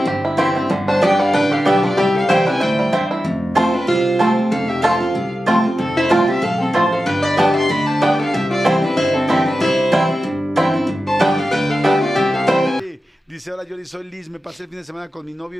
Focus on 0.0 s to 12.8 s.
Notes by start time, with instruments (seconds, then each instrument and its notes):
Already playing: five-string banjo C4 E4
0.05 upright bass G1, steel-string acoustic guitar G2, five-string banjo G4
0.25 five-string banjo E4
0.37 steel-string acoustic guitar E3 G3 C4 E4, mandolin C4 E4 C5 G5, five-string banjo G4
0.55 five-string banjo C4, steel-string acoustic guitar C4 E4
0.70 upright bass G1, steel-string acoustic guitar G2, five-string banjo D3
0.88 five-string banjo D4, resonator guitar played with a steel bar C5, fiddle A5
1.01 steel-string acoustic guitar D3 G3 B3 G4, mandolin B3 G4 D5 G5, five-string banjo G4, resonator guitar played with a steel bar B4, fiddle G5
1.20 five-string banjo G3, resonator guitar played with a steel bar A4, fiddle F5
1.34 upright bass A1, steel-string acoustic guitar D3, five-string banjo D4, resonator guitar played with a steel bar B4, fiddle G5
1.51 five-string banjo G4, resonator guitar played with a steel bar A4, fiddle F5
1.65 upright bass B1, steel-string acoustic guitar D3 G3 B3 G4, five-string banjo G3, mandolin B3 G4 D5 G5, resonator guitar played with a steel bar G4, fiddle E5
1.83 steel-string acoustic guitar B3 G4, five-string banjo D4, resonator guitar played with a steel bar F4, fiddle D5
1.97 upright bass C2, steel-string acoustic guitar C3, five-string banjo G3, resonator guitar played with a steel bar G4, fiddle E5
2.15 resonator guitar played with a steel bar A4, fiddle F5
2.29 upright bass C2, steel-string acoustic guitar E3 G3 C4 E4, mandolin C4 E4 C5 G5, five-string banjo G4, resonator guitar played with a steel bar C5, fiddle G5
2.46 five-string banjo G3, steel-string acoustic guitar C4 E4, resonator guitar played with a steel bar B4, fiddle G#5
2.60 upright bass D2, steel-string acoustic guitar A2, five-string banjo E4, resonator guitar played with a steel bar C5, fiddle G5
2.79 five-string banjo G3
2.92 upright bass E2, steel-string acoustic guitar G2, mandolin C4 E4 C5 G5, five-string banjo C4
3.11 five-string banjo E4
3.24 upright bass F1, steel-string acoustic guitar F2
3.55 steel-string acoustic guitar F3 A3 C4 F4, five-string banjo A3 C4 F4, mandolin C4 F4 C5 A5, resonator guitar played with a steel bar F4, fiddle C5
3.74 steel-string acoustic guitar C4 F4, resonator guitar played with a steel bar D4, fiddle B4
3.87 upright bass C2, steel-string acoustic guitar C3, resonator guitar played with a steel bar F4, fiddle C5
4.19 steel-string acoustic guitar F3 A3 C4 F4, five-string banjo A3 C4 F4, mandolin C4 F4 C5 A5
4.51 upright bass F1, steel-string acoustic guitar F2, resonator guitar played with a steel bar A4, fiddle F5
4.68 resonator guitar played with a steel bar G4, fiddle E5
4.81 steel-string acoustic guitar F3 A3 C4 F4, five-string banjo A3 C4, mandolin C4 F4 C5 A5, resonator guitar played with a steel bar A4, fiddle F5
4.85 five-string banjo F4
5.00 steel-string acoustic guitar C4 F4
5.15 upright bass C2, steel-string acoustic guitar C3
5.46 steel-string acoustic guitar F3 A3 C4 F4, five-string banjo A3 C4 F4, mandolin C4 F4 C5 A5
5.64 steel-string acoustic guitar C4 F4
5.78 upright bass F1, steel-string acoustic guitar F2, resonator guitar played with a steel bar C4, fiddle A4
5.97 resonator guitar played with a steel bar E4, fiddle C5
6.09 upright bass C2, steel-string acoustic guitar F3 A3 C4 F4, five-string banjo A3 C4 F4, mandolin C4 F4 C5 A5, resonator guitar played with a steel bar F4, fiddle D5
6.28 steel-string acoustic guitar C4 F4, resonator guitar played with a steel bar G4, fiddle E5
6.42 upright bass B1, steel-string acoustic guitar E2, resonator guitar played with a steel bar A4, fiddle F5
6.60 resonator guitar played with a steel bar C4, fiddle A4
6.73 upright bass A1, steel-string acoustic guitar F2, five-string banjo A3 C4 F4, mandolin C4 F4 C5 A5, resonator guitar played with a steel bar F4, fiddle C5
6.92 resonator guitar played with a steel bar A4, fiddle F5
7.06 upright bass G1, steel-string acoustic guitar G2, resonator guitar played with a steel bar B4, fiddle G5
7.22 resonator guitar played with a steel bar D5, fiddle B5
7.37 steel-string acoustic guitar D3 G3 B3 G4, five-string banjo G3 B3 D4, mandolin B3 G4 D5 G5, resonator guitar played with a steel bar D5, fiddle A5
7.54 resonator guitar played with a steel bar E5, fiddle C6
7.69 upright bass D2, steel-string acoustic guitar D3, resonator guitar played with a steel bar D5, fiddle B5
7.86 resonator guitar played with a steel bar C5, fiddle A5
8.01 steel-string acoustic guitar D3 G3 B3 G4, five-string banjo G3 B3 D4, mandolin B3 G4 D5 G5, resonator guitar played with a steel bar B4, fiddle G5
8.19 resonator guitar played with a steel bar A4, fiddle F5
8.33 upright bass C2, steel-string acoustic guitar C3, resonator guitar played with a steel bar G4, fiddle E5
8.50 resonator guitar played with a steel bar F4, fiddle D5
8.64 steel-string acoustic guitar E3 G3 C4 E4, five-string banjo G3 C4 E4, mandolin C4 E4 C5 G5, resonator guitar played with a steel bar E4, fiddle C5
8.82 steel-string acoustic guitar C4 E4, resonator guitar played with a steel bar D4, fiddle B4
8.96 upright bass G1, steel-string acoustic guitar G2, resonator guitar played with a steel bar E4, fiddle C5
9.14 resonator guitar played with a steel bar C4, fiddle A4
9.28 steel-string acoustic guitar E3 G3 C4 E4, five-string banjo G3 C4 E4, mandolin C4 E4 C5 G5, resonator guitar played with a steel bar C4, fiddle G4
9.46 steel-string acoustic guitar C4 E4, resonator guitar played with a steel bar D4, fiddle B4
9.60 upright bass C2, steel-string acoustic guitar C3, resonator guitar played with a steel bar E4, fiddle C5
9.92 steel-string acoustic guitar E3 G3 C4 E4, five-string banjo G3 C4 E4, mandolin C4 E4 C5 G5
10.09 steel-string acoustic guitar C4 E4
10.23 upright bass G1, steel-string acoustic guitar G2
10.56 steel-string acoustic guitar E3 G3 C4 E4, five-string banjo G3 C4 E4, mandolin C4 E4 C5 G5
10.74 steel-string acoustic guitar C4 E4
10.87 upright bass G1, steel-string acoustic guitar G2
11.07 resonator guitar played with a steel bar C5, fiddle A5
11.19 steel-string acoustic guitar D3 G3 B3 G4, five-string banjo G3 B3 D4, mandolin B3 G4 D5 G5, resonator guitar played with a steel bar B4, fiddle G5
11.38 steel-string acoustic guitar B3 G4, resonator guitar played with a steel bar A4, fiddle F5
11.51 upright bass D2, steel-string acoustic guitar D3, resonator guitar played with a steel bar B4, fiddle G5
11.70 resonator guitar played with a steel bar A4, fiddle F5
11.83 steel-string acoustic guitar D3 G3 B3 G4, five-string banjo G3 B3 D4, mandolin B3 G4 D5 G5, resonator guitar played with a steel bar G4, fiddle E5
12.01 steel-string acoustic guitar B3 G4, resonator guitar played with a steel bar F4, fiddle D5
12.15 upright bass C2, steel-string acoustic guitar C3, resonator guitar played with a steel bar G4, fiddle E5
12.33 resonator guitar played with a steel bar A4, fiddle F5
12.47 steel-string acoustic guitar E3 G3 C4 E4, five-string banjo G3 C4 E4, mandolin C4 E4 C5 G5, resonator guitar played with a steel bar C5, fiddle G5
12.64 steel-string acoustic guitar C4 E4, resonator guitar played with a steel bar B4, fiddle G#5